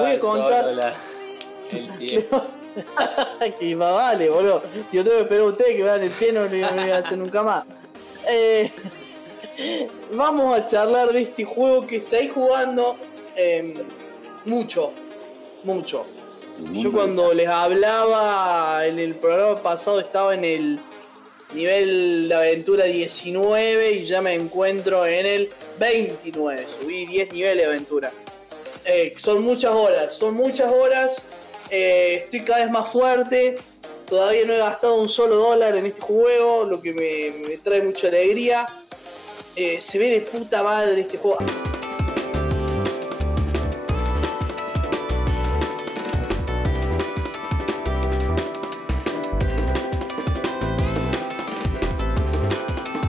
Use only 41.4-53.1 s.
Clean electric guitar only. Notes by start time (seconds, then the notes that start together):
41.48 B4
41.83 A4
42.34 G4
43.89 A4
44.58 E5
44.93 D5
45.27 A4
45.79 A4
45.96 F#4
46.48 A4
46.65 G4
47.00 B4
47.34 A4
47.86 G4
49.41 G4
50.10 D5
50.44 C5
50.79 A4
51.30 A4
51.48 G4
51.99 A4
52.17 G4
52.51 B4
52.85 A4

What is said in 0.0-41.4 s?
voy a contar. la- el pie. que más vale, boludo. Si yo tengo que esperar a ustedes que vean el pie, no lo voy a hacer nunca más. Eh, vamos a charlar de este juego que seguís jugando eh, mucho, mucho. Yo cuando les hablaba en el programa pasado estaba en el nivel de aventura 19 y ya me encuentro en el 29. Subí 10 niveles de aventura. Eh, son muchas horas, son muchas horas. Eh, estoy cada vez más fuerte. Todavía no he gastado un solo dólar en este juego, lo que me, trae mucha alegría. Eh, se ve de puta madre este juego.